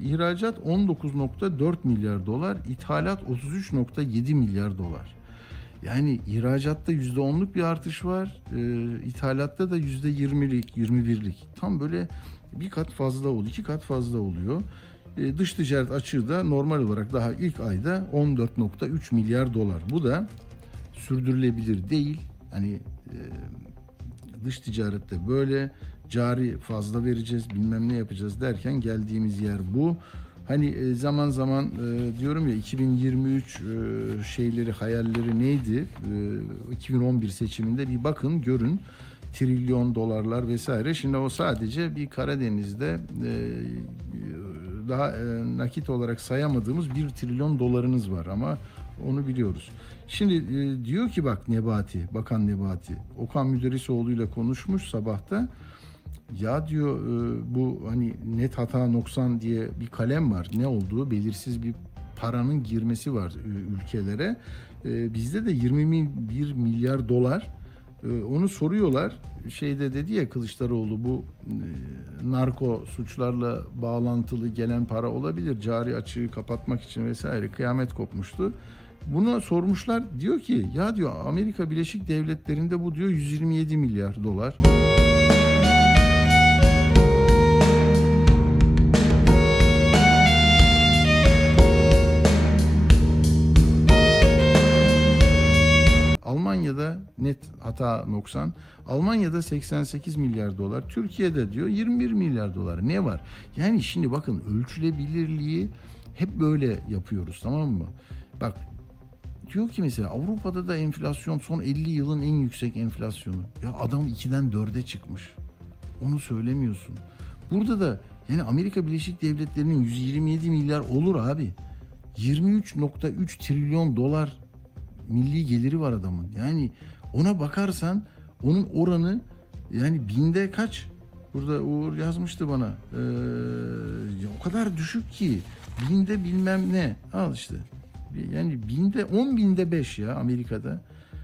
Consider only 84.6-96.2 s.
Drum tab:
HH |x-x-x-x-x-x-x-|x-x-x-x-------|x-x-x-x-x-x-x-|x-x-x-x-x-x-x-|
SD |----o-o-o---o-|----o-------o-|----o---o---o-|----o---------|
T1 |--------------|--------o-----|--------------|--------------|
FT |--------------|-------------o|--------------|--------------|
BD |o-o-----o---o-|o-o-----o-oo--|o-o-----o---o-|o-o-----o---o-|

HH |x-x-x-x-x-x-x-|
SD |----o---o---o-|
T1 |--------------|
FT |--------------|
BD |o-o-----o---o-|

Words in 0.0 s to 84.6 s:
İhracat 19.4 milyar dolar, ithalat 33.7 milyar dolar. Yani ihracatta %10'luk bir artış var. E, ithalatta da %20'lik, 21'lik. Tam böyle bir kat fazla oluyor, iki kat fazla oluyor. E, dış ticaret açığı da normal olarak daha ilk ayda 14.3 milyar dolar. Bu da sürdürülebilir değil. Hani e, dış ticarette böyle cari fazla vereceğiz bilmem ne yapacağız derken geldiğimiz yer bu. Hani e, zaman zaman e, diyorum ya 2023 e, şeyleri hayalleri neydi? E, 2011 seçiminde bir bakın görün trilyon dolarlar vesaire. Şimdi o sadece bir Karadeniz'de daha nakit olarak sayamadığımız bir trilyon dolarınız var ama onu biliyoruz. Şimdi diyor ki bak Nebati, Bakan Nebati, Okan Müderrisoğlu ile konuşmuş sabahta. Ya diyor e, bu hani net hata noksan diye bir kalem var. Ne olduğu belirsiz bir paranın girmesi var e, ülkelere. E, bizde de 21 milyar dolar onu soruyorlar. Şeyde dedi ya Kılıçdaroğlu bu narko suçlarla bağlantılı gelen para olabilir. Cari açığı kapatmak için vesaire kıyamet kopmuştu. Buna sormuşlar diyor ki ya diyor Amerika Birleşik Devletleri'nde bu diyor 127 milyar dolar.